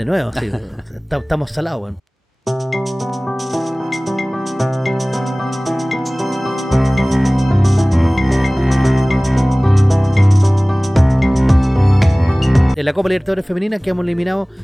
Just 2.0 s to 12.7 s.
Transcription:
2.47 4.58 C3 medium
2.47 10.98 C4 medium
2.47 10.97 C6 medium
2.47 cabasa soft
2.60 cabasa soft
2.72 4.06 G3 soft
2.72 claves medium
2.86 cabasa medium
3.00 3.80 B3 medium
3.00 cabasa soft
3.13 cabasa soft
3.27 4.33 G4 medium
3.39 cabasa medium
3.42 cabasa soft
3.46 cabasa soft
3.49 cabasa soft
3.53 5.66 E3 medium
3.53 cabasa soft
3.56 cabasa soft
3.60 cabasa soft
3.63 cabasa soft
3.66 cabasa soft
3.80 5.13 B3 soft
3.92 cabasa medium
3.92 claves medium
4.06 4.86 G3 medium
4.06 cabasa soft
4.19 claves medium
4.33 5.39 G4 medium
4.46 cabasa medium
4.59 6.71 C3 medium
4.59 cabasa soft
4.73 cabasa soft
4.86 6.19 G3 medium
4.86 claves medium
5.00 cabasa medium
5.13 5.93 B3 medium
5.13 cabasa soft
5.26 cabasa soft
5.39 6.45 G4 medium
5.53 cabasa medium
5.66 7.77 E3 medium
5.66 cabasa medium
5.79 cabasa soft
5.91 7.24 B3 soft
5.91 claves medium
6.06 cabasa medium
6.19 6.98 G3 medium
6.19 cabasa medium
6.32 cabasa soft
6.45 7.64 G4 medium
6.58 cabasa medium
6.71 6.82 C2 medium
6.71 8.83 C3 medium
6.71 cabasa soft
6.85 cabasa soft
6.97 7.09 C2 medium
6.97 8.30 G3 medium
6.97 claves medium
7.11 7.22 C2 medium
7.11 cabasa medium
7.24 8.04 B3 medium
7.24 cabasa soft
7.38 cabasa soft
7.51 7.62 G2 medium
7.51 7.83 F4 medium
7.64 8.70 G4 soft
7.64 cabasa medium
7.68 cabasa soft
7.71 cabasa soft
7.75 9.89 E3 medium
7.75 cabasa soft
7.78 cabasa soft
7.91 8.13 E2 medium
7.91 cabasa soft
8.04 9.36 B3 medium
8.18 8.53 C2 medium
8.18 claves medium
8.31 9.10 G3 medium
8.31 cabasa medium
8.44 cabasa soft
8.44 claves soft
8.57 9.06 C2 loud
8.57 9.96 F4 medium
8.70 9.63 G4 medium
8.70 cabasa medium
8.84 10.95 C3 medium
8.84 cabasa medium
8.97 cabasa soft
9.10 9.21 C2 medium
9.10 10.42 G3 medium
9.10 claves medium
9.24 9.34 C2 medium
9.24 cabasa medium
9.37 10.17 B3 medium
9.37 cabasa soft
9.51 cabasa soft
9.63 9.74 G2 medium
9.63 10.69 G4 medium
9.77 cabasa medium
9.90 12.01 E3 medium
9.90 cabasa medium
10.04 cabasa soft
10.13 10.27 G2 medium
10.13 cabasa soft
10.13 claves medium
10.17 11.75 B3 soft
10.22 cabasa soft
10.31 cabasa medium
10.35 cabasa soft
10.40 11.22 G3 medium
10.40 cabasa soft
10.44 cabasa medium
10.57 cabasa soft
10.69 11.49 G4 medium
10.83 cabasa medium
10.96 11.07 C2 medium
10.96 12.74 C3 medium
10.96 12.74 A4 medium
10.96 12.74 A5 medium
10.96 kick medium
10.96 cabasa medium
11.10 cabasa soft
11.22 11.34 C2 medium
11.22 12.74 G3 medium
11.22 claves medium
11.36 11.47 C2 medium
11.36 cabasa medium
11.49 12.28 G4 medium
11.49 kick medium
11.49 cabasa soft
11.63 cabasa soft
11.75 11.86 G2 medium
11.75 12.55 B3 medium
12.02 12.74 E3 medium
12.02 finger snap medium
12.02 kick medium
12.02 cabasa medium
12.09 cabasa soft
12.15 12.37 E2 medium
12.29 12.74 G4 medium
12.42 12.74 C2 medium
12.42 cabasa medium
12.42 claves medium
12.55 12.74 B3 medium
12.55 kick medium
12.55 cabasa medium
12.69 cabasa soft

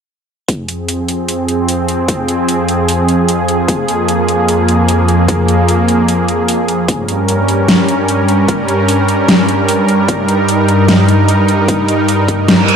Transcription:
0.48 6.85 F2 medium
0.48 6.85 F3 medium
0.48 3.65 C4 medium
0.48 6.84 G#4 medium
0.48 kick loud
0.48 closed hi-hat medium
0.69 closed hi-hat medium
0.89 closed hi-hat medium
1.08 closed hi-hat medium
1.28 closed hi-hat medium
1.48 closed hi-hat medium
1.68 closed hi-hat medium
1.88 closed hi-hat medium
2.08 kick loud
2.08 closed hi-hat medium
2.29 closed hi-hat medium
2.49 closed hi-hat medium
2.69 closed hi-hat soft
2.89 closed hi-hat medium
3.09 closed hi-hat soft
3.29 closed hi-hat medium
3.48 closed hi-hat soft
3.68 6.85 A#3 medium
3.68 kick loud
3.68 closed hi-hat medium
3.88 closed hi-hat soft
4.08 closed hi-hat medium
4.29 closed hi-hat soft
4.48 closed hi-hat medium
4.68 closed hi-hat soft
4.88 closed hi-hat medium
5.08 closed hi-hat soft
5.28 kick loud
5.28 closed hi-hat medium
5.48 closed hi-hat soft
5.69 closed hi-hat medium
5.88 closed hi-hat soft
6.08 closed hi-hat medium
6.28 closed hi-hat soft
6.48 closed hi-hat medium
6.68 closed hi-hat soft
6.88 12.76 G2 medium
6.88 12.76 G3 medium
6.88 10.05 C#4 medium
6.88 12.76 A#4 medium
6.88 kick loud
6.88 closed hi-hat medium
7.08 closed hi-hat medium
7.28 closed hi-hat medium
7.49 closed hi-hat medium
7.68 snare loud
7.68 closed hi-hat medium
7.88 closed hi-hat soft
8.08 closed hi-hat medium
8.28 closed hi-hat medium
8.48 kick loud
8.48 closed hi-hat medium
8.68 closed hi-hat soft
8.88 closed hi-hat medium
9.08 closed hi-hat medium
9.28 snare loud
9.28 closed hi-hat medium
9.48 closed hi-hat soft
9.69 closed hi-hat medium
9.88 closed hi-hat soft
10.08 12.76 D#4 medium
10.08 kick loud
10.08 closed hi-hat medium
10.28 closed hi-hat medium
10.48 closed hi-hat medium
10.68 closed hi-hat medium
10.88 snare loud
10.88 closed hi-hat medium
11.08 closed hi-hat medium
11.28 closed hi-hat medium
11.48 closed hi-hat medium
11.68 kick loud
11.68 closed hi-hat medium
11.88 closed hi-hat medium
12.08 closed hi-hat medium
12.28 kick medium
12.28 closed hi-hat medium
12.48 snare loud
12.48 closed hi-hat medium
12.48 reverse cymbal medium
12.68 closed hi-hat medium

